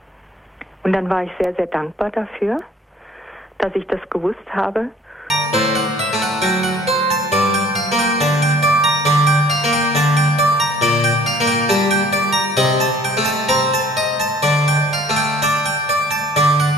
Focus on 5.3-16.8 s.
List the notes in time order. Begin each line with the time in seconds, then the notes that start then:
5.30 A#5
5.53 A2 C5
5.75 F#5
5.99 E5
6.13 A3
6.22 F#5
6.42 F#3 G5
6.63 F#5
6.87 C5
7.11 A5
7.32 G2 D5
7.54 G5
7.75 F5
7.92 A#3
7.99 G5
8.21 D3 A5
8.42 G5
8.63 D5
8.84 A#5
9.05 D3 D5
9.27 G5
9.50 F5
9.64 A#3
9.73 G5
9.95 D3 A5
10.17 G5
10.39 D5
10.60 A#5
10.81 A#2 D5
11.04 G5
11.26 F5
11.40 A#3
11.47 G5
11.69 G3 A5
11.91 G5
12.13 D5
12.33 A#5
12.57 C3 D#5
12.80 A5
13.05 G5
13.17 A3
13.25 A5
13.49 C4 A#5
13.74 A5
13.97 D#5
14.20 A5
14.43 D3 D5
14.68 G5
14.93 F5
15.09 A3
15.16 G5
15.42 D4 A5
15.66 G5
15.89 D5
16.11 A5
16.36 D3 D5
16.60 F#5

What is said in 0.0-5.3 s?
Und dann war ich sehr, sehr dankbar dafür, dass ich das gewusst habe.